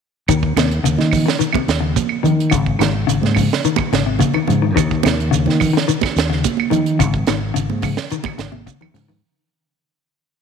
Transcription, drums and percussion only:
0.28 kick medium
0.28 closed hi-hat medium
0.28 high conga soft
0.28 claves medium
0.28 shekere medium
0.43 kick medium
0.57 snare medium
0.57 closed hi-hat medium
0.57 high conga loud
0.57 claves medium
0.57 shekere soft
0.71 closed hi-hat soft
0.85 closed hi-hat medium
0.85 high conga soft
0.85 shekere medium
0.99 snare soft
0.99 high conga medium
1.11 kick medium
1.11 open hi-hat medium
1.11 high conga medium
1.11 low conga medium
1.11 claves medium
1.11 shekere soft
1.28 snare medium
1.40 closed hi-hat medium
1.40 high conga soft
1.40 shekere medium
1.53 kick medium
1.53 high conga medium
1.53 claves medium
1.68 snare medium
1.68 closed hi-hat medium
1.68 shekere soft
1.96 kick medium
1.96 closed hi-hat medium
1.96 high conga medium
1.96 low conga medium
1.96 shekere medium
2.09 claves medium
2.25 closed hi-hat soft
2.25 low conga medium
2.25 shekere soft
2.40 closed hi-hat soft
2.50 kick medium
2.50 closed hi-hat medium
2.50 high conga soft
2.50 claves medium
2.50 shekere medium
2.66 kick medium
2.79 snare medium
2.79 closed hi-hat soft
2.79 high conga loud
2.79 claves medium
2.79 shekere soft
3.09 closed hi-hat medium
3.09 high conga soft
3.09 shekere medium
3.23 snare soft
3.23 high conga medium
3.35 kick medium
3.35 open hi-hat medium
3.35 low conga medium
3.35 claves medium
3.35 shekere soft
3.53 snare medium
3.64 closed hi-hat medium
3.64 high conga soft
3.64 shekere medium
3.76 kick medium
3.76 high conga loud
3.76 claves medium
3.93 snare medium
3.93 closed hi-hat soft
3.93 shekere soft
4.19 kick medium
4.19 closed hi-hat medium
4.19 high conga medium
4.19 low conga medium
4.19 shekere medium
4.34 high conga medium
4.34 claves medium
4.47 closed hi-hat soft
4.47 low conga loud
4.47 shekere soft
4.77 kick loud
4.77 closed hi-hat medium
4.77 high conga soft
4.77 claves medium
4.77 shekere medium
4.91 kick medium
5.03 snare medium
5.03 closed hi-hat soft
5.03 high conga medium
5.03 low conga medium
5.03 claves medium
5.03 shekere soft
5.20 closed hi-hat medium
5.32 closed hi-hat medium
5.32 high conga soft
5.32 shekere medium
5.46 snare soft
5.46 high conga medium
5.60 kick medium
5.60 open hi-hat medium
5.60 high conga medium
5.60 low conga medium
5.60 claves medium
5.60 shekere soft
5.77 snare medium
5.89 closed hi-hat medium
5.89 high conga soft
5.89 shekere medium
6.01 kick medium
6.01 snare soft
6.01 high conga medium
6.01 claves medium
6.16 snare medium
6.16 closed hi-hat medium
6.16 shekere soft
6.32 snare soft
6.44 kick medium
6.44 closed hi-hat medium
6.44 high conga medium
6.44 shekere medium
6.57 high conga medium
6.57 claves medium
6.71 closed hi-hat medium
6.71 low conga medium
6.71 shekere soft
6.86 closed hi-hat medium
7.00 kick medium
7.00 closed hi-hat medium
7.00 high conga soft
7.00 claves medium
7.00 shekere medium
7.14 kick medium
7.26 snare medium
7.26 closed hi-hat medium
7.26 high conga medium
7.26 claves medium
7.26 shekere soft
7.56 closed hi-hat medium
7.56 high conga soft
7.56 shekere medium
7.70 high conga medium
7.82 kick medium
7.82 open hi-hat medium
7.82 low conga medium
7.82 claves medium
7.82 shekere soft
7.97 snare medium
8.10 closed hi-hat medium
8.10 high conga soft
8.10 shekere medium
8.24 kick medium
8.24 high conga medium
8.24 claves medium
8.38 snare medium
8.38 closed hi-hat soft
8.38 shekere soft
8.52 high conga medium
8.67 kick medium
8.67 closed hi-hat medium
8.67 shekere medium
8.81 low conga medium
8.81 claves medium
8.94 open hi-hat medium
8.94 low conga medium
8.94 shekere soft
9.09 low conga loud

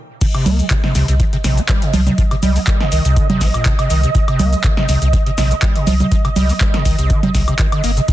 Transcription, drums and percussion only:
0.21 kick loud
0.21 closed hi-hat medium
0.21 crash loud
0.21 shaker soft
0.35 closed hi-hat soft
0.35 high woodblock medium
0.46 open hi-hat loud
0.46 low conga loud
0.46 shaker medium
0.59 closed hi-hat soft
0.59 shaker soft
0.70 kick loud
0.70 clap loud
0.70 closed hi-hat medium
0.70 shaker soft
0.84 snare medium
0.95 snare soft
0.95 open hi-hat loud
0.95 shaker medium
1.08 closed hi-hat medium
1.08 shaker soft
1.20 kick loud
1.20 closed hi-hat medium
1.20 shaker soft
1.33 closed hi-hat soft
1.44 snare medium
1.44 open hi-hat loud
1.44 shaker medium
1.57 closed hi-hat soft
1.57 shaker soft
1.69 kick loud
1.69 clap loud
1.69 closed hi-hat medium
1.69 shaker soft
1.82 closed hi-hat medium
1.93 open hi-hat loud
1.93 low conga loud
1.93 shaker medium
2.07 closed hi-hat soft
2.07 low conga loud
2.07 shaker soft
2.18 kick loud
2.18 closed hi-hat medium
2.18 shaker soft
2.31 closed hi-hat soft
2.31 high woodblock medium
2.43 open hi-hat loud
2.43 low conga loud
2.43 shaker medium
2.56 open hi-hat medium
2.56 shaker soft
2.67 kick loud
2.67 clap loud
2.67 closed hi-hat medium
2.67 shaker soft
2.80 snare medium
2.92 open hi-hat loud
2.92 shaker medium
3.05 closed hi-hat medium
3.05 shaker soft
3.16 kick loud
3.16 closed hi-hat medium
3.16 shaker soft
3.30 closed hi-hat soft
3.30 low conga loud
3.41 kick medium
3.41 snare medium
3.41 open hi-hat loud
3.41 shaker medium
3.54 closed hi-hat soft
3.54 high woodblock medium
3.54 shaker soft
3.66 kick loud
3.66 clap loud
3.66 closed hi-hat medium
3.66 shaker soft
3.79 closed hi-hat medium
3.79 high woodblock medium
3.90 open hi-hat loud
3.90 shaker medium
4.03 closed hi-hat soft
4.03 shaker soft
4.15 kick loud
4.15 closed hi-hat medium
4.15 shaker soft
4.28 closed hi-hat soft
4.28 high woodblock medium
4.39 open hi-hat loud
4.39 low conga loud
4.39 shaker medium
4.53 closed hi-hat soft
4.53 shaker soft
4.64 kick loud
4.64 clap loud
4.64 closed hi-hat medium
4.64 shaker soft
4.77 snare medium
4.89 snare soft
4.89 open hi-hat loud
4.89 shaker medium
5.02 closed hi-hat medium
5.02 shaker soft
5.13 kick loud
5.13 closed hi-hat medium
5.13 shaker soft
5.26 closed hi-hat soft
5.38 snare medium
5.38 open hi-hat loud
5.38 shaker medium
5.51 closed hi-hat soft
5.51 shaker soft
5.62 kick loud
5.62 clap loud
5.62 closed hi-hat medium
5.62 shaker soft
5.76 closed hi-hat medium
5.87 open hi-hat loud
5.87 low conga medium
5.87 shaker medium
6.00 closed hi-hat soft
6.00 low conga loud
6.00 shaker soft
6.12 kick loud
6.12 closed hi-hat medium
6.12 shaker soft
6.25 closed hi-hat soft
6.25 high woodblock medium
6.36 open hi-hat loud
6.36 low conga medium
6.36 shaker medium
6.49 open hi-hat medium
6.49 shaker soft
6.61 kick loud
6.61 clap loud
6.61 closed hi-hat medium
6.61 shaker soft
6.74 snare medium
6.74 closed hi-hat soft
6.85 kick medium
6.85 open hi-hat loud
6.85 shaker medium
6.99 closed hi-hat soft
6.99 shaker soft
7.10 kick loud
7.10 closed hi-hat medium
7.10 shaker soft
7.23 closed hi-hat soft
7.23 low conga medium
7.35 kick medium
7.35 snare medium
7.35 open hi-hat loud
7.35 shaker medium
7.48 closed hi-hat soft
7.48 high woodblock medium
7.48 shaker soft
7.59 kick loud
7.59 clap loud
7.59 closed hi-hat medium
7.59 shaker soft
7.72 closed hi-hat soft
7.72 high woodblock medium
7.84 open hi-hat loud
7.84 shaker medium
7.97 closed hi-hat soft
7.97 shaker soft
8.08 kick loud
8.08 closed hi-hat medium
8.08 shaker soft

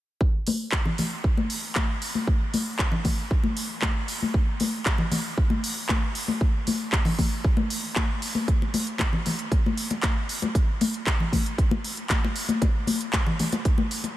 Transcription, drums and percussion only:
0.21 kick loud
0.47 open hi-hat medium
0.47 high conga medium
0.72 kick loud
0.72 clap loud
0.85 low conga medium
0.98 open hi-hat medium
0.98 high conga medium
0.98 low conga medium
1.24 kick loud
1.37 high conga medium
1.50 open hi-hat medium
1.75 kick loud
1.75 clap loud
1.75 high conga medium
2.02 open hi-hat medium
2.15 high conga medium
2.27 kick loud
2.54 open hi-hat loud
2.54 high conga loud
2.79 kick loud
2.79 clap loud
2.92 low conga medium
3.04 kick medium
3.04 open hi-hat loud
3.04 high conga medium
3.04 low conga medium
3.31 kick loud
3.43 high conga medium
3.57 open hi-hat loud
3.82 kick loud
3.82 clap loud
3.82 high conga medium
4.08 open hi-hat loud
4.22 high conga medium
4.34 kick loud
4.60 open hi-hat medium
4.60 high conga loud
4.86 kick loud
4.86 clap loud
4.98 low conga medium
5.11 open hi-hat loud
5.11 high conga medium
5.11 low conga medium
5.38 kick loud
5.50 high conga medium
5.64 open hi-hat loud
5.89 kick loud
5.89 clap loud
5.89 high conga medium
6.15 open hi-hat loud
6.28 high conga medium
6.41 kick loud
6.67 open hi-hat loud
6.67 high conga medium
6.92 kick loud
6.92 clap loud
7.05 open hi-hat medium
7.05 low conga medium
7.19 kick medium
7.19 open hi-hat loud
7.19 high conga medium
7.19 low conga medium
7.45 kick loud
7.57 high conga medium
7.70 open hi-hat loud
7.96 kick loud
7.96 clap loud
7.96 high conga medium
8.22 open hi-hat loud
8.35 high conga medium
8.48 kick loud
8.48 closed hi-hat medium
8.62 muted conga soft
8.74 open hi-hat loud
8.74 high conga medium
8.87 closed hi-hat soft
8.99 kick loud
8.99 clap loud
8.99 closed hi-hat medium
8.99 muted conga medium
9.13 low conga medium
9.26 open hi-hat loud
9.26 high conga medium
9.26 low conga medium
9.39 closed hi-hat soft
9.52 kick loud
9.52 closed hi-hat medium
9.52 muted conga soft
9.66 high conga medium
9.77 open hi-hat loud
9.90 closed hi-hat soft
9.90 muted conga medium
10.03 kick loud
10.03 clap loud
10.03 closed hi-hat medium
10.03 high conga medium
10.29 open hi-hat loud
10.42 closed hi-hat soft
10.42 muted conga medium
10.42 high conga medium
10.55 kick loud
10.55 closed hi-hat medium
10.81 open hi-hat loud
10.81 muted conga medium
10.81 high conga medium
10.94 closed hi-hat medium
11.07 kick loud
11.07 clap loud
11.07 closed hi-hat medium
11.20 low conga medium
11.33 kick medium
11.33 open hi-hat loud
11.33 muted conga soft
11.33 high conga medium
11.33 low conga medium
11.46 closed hi-hat soft
11.58 kick loud
11.58 closed hi-hat medium
11.71 muted conga medium
11.71 high conga medium
11.84 open hi-hat loud
11.97 closed hi-hat soft
12.10 kick loud
12.10 clap loud
12.10 closed hi-hat medium
12.10 high conga medium
12.25 muted conga soft
12.36 open hi-hat loud
12.49 closed hi-hat soft
12.49 high conga medium
12.62 kick loud
12.62 closed hi-hat medium
12.62 muted conga medium
12.87 open hi-hat medium
12.87 high conga medium
13.01 closed hi-hat medium
13.13 kick loud
13.13 clap loud
13.13 closed hi-hat medium
13.13 muted conga soft
13.26 low conga medium
13.39 open hi-hat medium
13.39 high conga medium
13.39 low conga medium
13.52 closed hi-hat medium
13.52 muted conga medium
13.65 kick loud
13.65 closed hi-hat medium
13.78 high conga medium
13.91 open hi-hat loud
14.04 closed hi-hat soft
14.04 muted conga medium

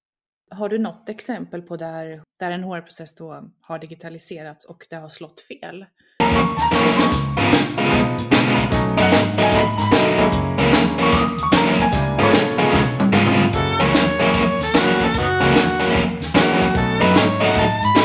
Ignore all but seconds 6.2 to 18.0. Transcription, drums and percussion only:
6.31 kick loud
6.31 snare soft
6.31 closed hi-hat medium
6.58 snare soft
6.58 closed hi-hat medium
6.72 snare medium
6.86 snare medium
6.99 snare medium
7.12 kick loud
7.12 snare soft
7.12 closed hi-hat medium
7.39 snare soft
7.39 closed hi-hat medium
7.52 snare loud
7.52 closed hi-hat medium
7.79 closed hi-hat medium
7.92 kick medium
7.92 snare soft
7.92 closed hi-hat medium
8.19 closed hi-hat medium
8.32 snare loud
8.32 closed hi-hat medium
8.58 kick medium
8.58 closed hi-hat medium
8.72 kick loud
8.72 snare soft
8.72 closed hi-hat medium
8.98 snare soft
8.98 closed hi-hat medium
9.12 snare loud
9.12 closed hi-hat medium
9.38 closed hi-hat medium
9.52 kick loud
9.52 snare soft
9.52 closed hi-hat medium
9.78 snare soft
9.78 closed hi-hat medium
9.92 snare loud
9.92 closed hi-hat medium
10.18 kick medium
10.18 closed hi-hat medium
10.32 kick loud
10.32 closed hi-hat medium
10.59 closed hi-hat medium
10.72 snare loud
10.72 closed hi-hat medium
10.98 closed hi-hat medium
11.12 kick loud
11.12 snare soft
11.12 closed hi-hat medium
11.39 closed hi-hat medium
11.52 snare loud
11.52 closed hi-hat medium
11.78 kick medium
11.78 closed hi-hat medium
11.92 kick loud
11.92 snare soft
11.92 closed hi-hat medium
12.19 snare soft
12.19 closed hi-hat medium
12.33 snare loud
12.33 closed hi-hat medium
12.59 closed hi-hat medium
12.73 kick loud
12.73 snare medium
13.00 mid tom medium
13.14 snare medium
13.26 floor tom loud
13.40 floor tom medium
13.53 kick loud
13.53 closed hi-hat medium
13.80 closed hi-hat medium
13.94 snare medium
13.94 closed hi-hat medium
14.20 closed hi-hat medium
14.34 kick loud
14.34 closed hi-hat medium
14.61 snare soft
14.61 closed hi-hat medium
14.74 snare loud
14.74 closed hi-hat medium
15.00 kick medium
15.00 closed hi-hat medium
15.14 kick loud
15.14 closed hi-hat medium
15.41 snare soft
15.41 closed hi-hat medium
15.55 snare loud
15.55 closed hi-hat medium
15.81 closed hi-hat medium
15.95 kick loud
15.95 closed hi-hat medium
16.22 snare soft
16.22 closed hi-hat medium
16.36 snare loud
16.36 closed hi-hat medium
16.61 kick medium
16.61 closed hi-hat medium
16.75 kick loud
16.75 closed hi-hat medium
17.01 closed hi-hat medium
17.15 snare loud
17.15 closed hi-hat medium
17.41 closed hi-hat soft
17.55 kick loud
17.55 closed hi-hat medium
17.82 closed hi-hat medium
17.96 snare loud
17.96 closed hi-hat medium

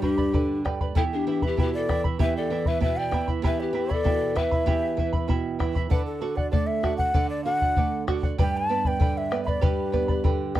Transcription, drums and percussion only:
0.03 bombo low soft
0.18 bombo low soft
0.34 bombo low medium
0.66 bombo rim medium
0.66 bombo low soft
0.81 bombo low medium
0.96 bombo low medium
1.42 bombo low medium
1.58 bombo low medium
1.89 bombo rim medium
1.89 bombo low medium
2.05 bombo low medium
2.20 bombo low medium
2.66 bombo low medium
2.82 bombo low medium
3.12 bombo rim soft
3.12 bombo low soft
3.28 bombo low medium
3.44 bombo low medium
3.91 bombo low medium
4.06 bombo low medium
4.36 bombo rim medium
4.36 bombo low soft
4.52 bombo low medium
4.67 bombo low medium
4.98 bombo low medium
5.13 bombo low medium
5.29 bombo low medium
5.60 bombo rim soft
5.60 bombo low medium
5.76 bombo low medium
5.91 bombo low medium
6.37 bombo low medium
6.53 bombo low medium
6.84 bombo rim soft
6.84 bombo low soft
6.99 bombo low medium
7.14 bombo low medium
7.62 bombo low medium
7.77 bombo low medium
8.08 bombo rim medium
8.08 bombo low soft
8.23 bombo low medium
8.39 bombo low medium
8.85 bombo low medium
9.01 bombo low medium
9.32 bombo rim medium
9.47 bombo low medium
9.63 bombo low medium
9.94 bombo low medium
10.09 bombo low medium
10.25 bombo low medium
10.55 bombo rim soft
10.55 bombo low medium

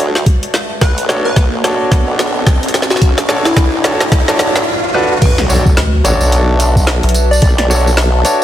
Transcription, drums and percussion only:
0.15 snare medium
0.26 kick loud
0.26 closed hi-hat medium
0.43 closed hi-hat medium
0.54 snare medium
0.54 closed hi-hat medium
0.81 kick loud
0.81 snare medium
0.81 closed hi-hat medium
0.98 closed hi-hat medium
1.09 snare medium
1.36 kick medium
1.36 snare medium
1.36 closed hi-hat medium
1.64 snare medium
1.64 closed hi-hat medium
1.91 kick loud
1.91 snare medium
1.91 closed hi-hat medium
2.19 snare medium
2.19 closed hi-hat medium
2.46 kick loud
2.46 snare medium
2.46 closed hi-hat medium
2.63 closed hi-hat soft
2.68 closed hi-hat medium
2.74 snare medium
2.74 closed hi-hat medium
2.82 snare medium
2.90 snare medium
2.96 snare soft
3.01 kick loud
3.01 closed hi-hat medium
3.18 snare loud
3.18 closed hi-hat medium
3.29 snare medium
3.45 snare medium
3.56 kick loud
3.56 snare loud
3.56 closed hi-hat medium
3.84 snare medium
3.84 closed hi-hat medium
4.00 snare medium
4.11 kick loud
4.11 snare loud
4.11 closed hi-hat medium
4.28 snare medium
4.39 snare loud
4.39 closed hi-hat medium
4.56 snare medium
5.22 kick loud
5.22 closed hi-hat medium
5.22 crash loud
5.22 tambourine soft
5.38 snare medium
5.38 closed hi-hat medium
5.50 tambourine loud
5.66 kick loud
5.66 tambourine medium
5.77 snare loud
5.77 closed hi-hat medium
5.77 tambourine soft
6.05 closed hi-hat medium
6.05 tambourine loud
6.21 tambourine medium
6.32 closed hi-hat medium
6.32 tambourine soft
6.60 closed hi-hat medium
6.60 tambourine medium
6.76 kick medium
6.76 tambourine medium
6.87 snare loud
6.87 closed hi-hat medium
6.87 tambourine soft
7.03 closed hi-hat medium
7.09 closed hi-hat medium
7.15 closed hi-hat medium
7.15 tambourine loud
7.33 tambourine medium
7.42 kick loud
7.42 closed hi-hat medium
7.42 tambourine soft
7.58 snare medium
7.58 closed hi-hat medium
7.71 tambourine medium
7.87 tambourine medium
7.97 snare loud
7.97 closed hi-hat medium
7.97 tambourine soft
8.25 closed hi-hat medium
8.25 tambourine medium

